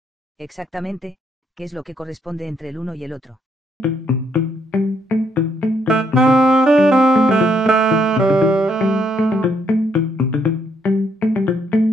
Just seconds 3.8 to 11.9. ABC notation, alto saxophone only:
X:1
M:4/4
L:1/16
Q:"Swing 16ths" 1/4=118
K:Dm
V:1 name="Alto saxophone"
z16 | A,2 C4 D2 C3 A,3 A,2- | A,2 G,4 A,6 z4 | z16 |]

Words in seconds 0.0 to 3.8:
Exactamente, ¿qué es lo que corresponde entre el uno y el otro?